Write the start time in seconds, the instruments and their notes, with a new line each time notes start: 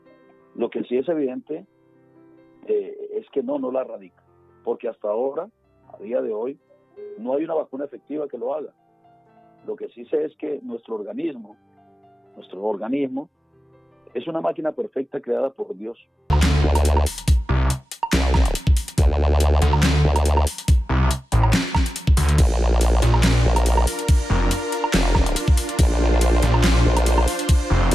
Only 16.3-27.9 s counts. Already playing: detuned saw bass D2, sub drop
16.33 low woodblock
16.43 detuned saw bass D2, snare, clap, closed hi-hat
16.64 wobble bass D2
16.75 closed hi-hat, low woodblock
16.85 closed hi-hat
16.97 low woodblock
17.06 open hi-hat
17.18 closed hi-hat
17.28 kick, closed hi-hat
17.49 detuned saw bass C2
17.70 closed hi-hat
17.91 closed hi-hat
18.03 low woodblock
18.13 wobble bass C2, snare, clap, closed hi-hat
18.34 kick, snare, low woodblock
18.45 closed hi-hat
18.55 closed hi-hat
18.67 kick
18.77 open hi-hat
18.88 closed hi-hat
18.98 wobble bass D2, kick, closed hi-hat
19.40 closed hi-hat
19.62 detuned saw bass D2, closed hi-hat
19.73 low woodblock
19.83 detuned saw bass D2, snare, clap, closed hi-hat
20.04 wobble bass D2
20.16 closed hi-hat, low woodblock
20.25 closed hi-hat
20.37 low woodblock
20.47 open hi-hat
20.58 closed hi-hat
20.68 kick, closed hi-hat
20.89 detuned saw bass C2
21.11 closed hi-hat
21.32 detuned saw bass A1, closed hi-hat
21.43 low woodblock
21.53 snare, clap, closed hi-hat
21.75 kick, snare, low woodblock
21.86 closed hi-hat
21.96 closed hi-hat
22.07 kick
22.17 detuned saw bass D2, open hi-hat
22.29 closed hi-hat
22.38 wobble bass A#1, supersaw synth D4 F4 A#4, kick, closed hi-hat, crash
22.81 closed hi-hat, crash
23.02 detuned saw bass A#1, closed hi-hat
23.14 low woodblock
23.23 detuned saw bass A#1, snare, clap, closed hi-hat, crash
23.45 wobble bass A#1
23.56 closed hi-hat, low woodblock
23.66 closed hi-hat, crash
23.77 low woodblock
23.87 open hi-hat
23.99 closed hi-hat
24.08 kick, closed hi-hat, crash
24.30 detuned saw bass F1
24.51 closed hi-hat, crash
24.72 closed hi-hat
24.84 low woodblock
24.94 wobble bass F1, snare, clap, closed hi-hat, crash
25.15 kick, snare, low woodblock
25.26 closed hi-hat
25.36 closed hi-hat, crash
25.48 kick
25.57 open hi-hat
25.69 closed hi-hat
25.79 wobble bass A#1, supersaw synth C5, kick, closed hi-hat, crash
26.21 closed hi-hat, crash
26.42 detuned saw bass A#1, closed hi-hat
26.54 low woodblock
26.64 detuned saw bass A#1, snare, clap, closed hi-hat, crash
26.85 wobble bass A#1
26.97 closed hi-hat, low woodblock
27.06 closed hi-hat, crash
27.18 low woodblock
27.28 open hi-hat
27.39 closed hi-hat
27.49 kick, closed hi-hat, crash
27.70 detuned saw bass F1
27.91 wobble bass A#1, closed hi-hat, crash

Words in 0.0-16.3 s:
Lo que sí es evidente eh, es que no, no la erradica. Porque hasta ahora, a día de hoy, no hay una vacuna efectiva que lo haga. Lo que sí sé es que nuestro organismo, nuestro organismo, es una máquina perfecta creada por Dios,